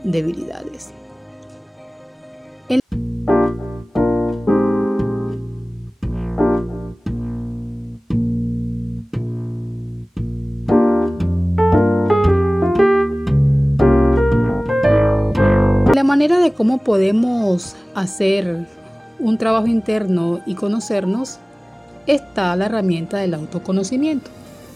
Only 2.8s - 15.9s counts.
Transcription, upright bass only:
2.92 A#1
3.95 A#1
4.99 A#1
6.03 A#1
7.06 A#1
8.10 A#1
9.13 A#1
10.17 A#1
10.68 D#2
11.20 F2
11.72 G2
12.24 F2
12.75 D#2
13.27 C#2
13.79 C2
14.32 A#1
14.48 G1
14.65 D#1
14.83 G#1
15.35 G1
15.86 A#1

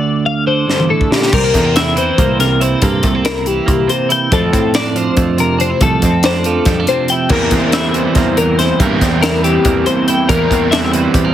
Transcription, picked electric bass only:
1.33 C2
1.54 E2
2.18 C2
2.83 G2
3.03 C2
3.68 C2
4.32 F2
4.53 A2
5.17 F2
5.81 C2
6.03 F2
6.66 F2
7.30 E2
7.51 E2
8.16 E2
8.80 G2
9.01 E2
9.65 E2
10.29 E2
10.51 E2
11.14 E2

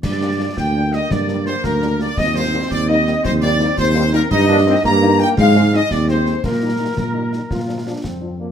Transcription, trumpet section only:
0.03 D5
0.57 G5
0.93 D#5
1.10 D5
1.46 C5
1.64 A#4
2.01 D5
2.18 D#5
2.36 C5
2.71 D5
2.88 D#5
3.24 C5
3.41 D5
3.77 C5
4.12 A#4
4.31 D#5
4.84 A#5
5.20 G5
5.38 F5
5.74 D#5
5.91 D5
6.09 C5
6.44 A#4

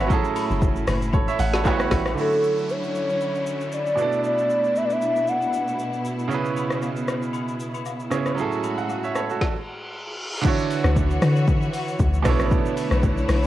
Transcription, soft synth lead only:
2.18 A4
2.70 C#5
3.74 D5
4.25 D5
4.77 E5
4.85 D5
4.92 E5
5.29 F#5

